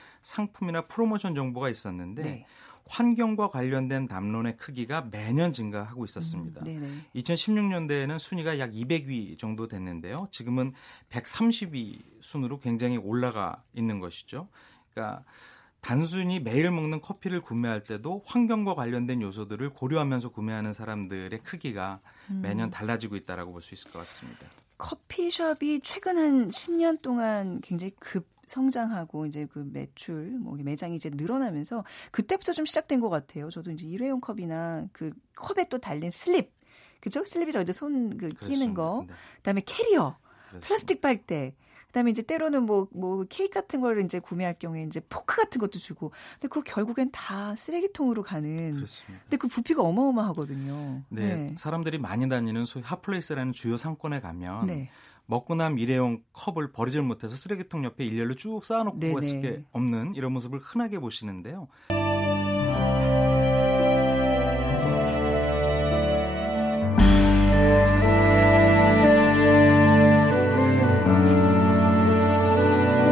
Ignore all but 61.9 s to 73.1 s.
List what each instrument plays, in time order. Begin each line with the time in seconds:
Already playing: double bass section G1, grand piano G2 D4 D5, cello section G2, harp A3, french horn E4, violin section D5 A5, viola section D5
62.25 french horn D4
62.59 harp C3
62.63 harp G3
62.67 harp E4
62.72 grand piano C2, double bass section C2, harp D5, violin section E5
62.76 cello section C3, french horn C4, violin section G5
63.79 grand piano E4 D5
64.33 french horn B3
64.68 harp D3
64.73 harp F#3
64.77 harp E4
64.82 grand piano D2, double bass section D2, harp D5, viola section D5
64.86 cello section D3, french horn A3, violin section F#5
65.91 cello section F#3, grand piano E4 D5
66.46 cello section A3
66.81 harp G2
66.86 harp A3
66.91 harp D4
66.95 grand piano G2, double bass section G2, viola section A3, violin section D4, harp D5
66.99 concert bass drum, crash
67.50 cello section D3, french horn section D4, clarinet D5
68.01 cello section E3, grand piano A3, french horn section E4, clarinet E5
69.02 cello section D3, french horn section D4, grand piano D4 D5, clarinet D5
70.30 cello section B2, french horn section B3, clarinet B4
70.55 cello section C3, french horn section C4, clarinet C5
70.80 cello section B2, french horn section B3, clarinet B4
70.89 harp F#2
70.93 harp A3
70.97 harp D4
71.02 double bass section F#2, cello section A2, violin section D4, harp D5
71.06 grand piano F#2, french horn section A3, viola section A3, violin section D4, clarinet A4
72.06 grand piano A3
72.55 cello section B2, french horn section B3, clarinet B4
73.06 grand piano D4 D5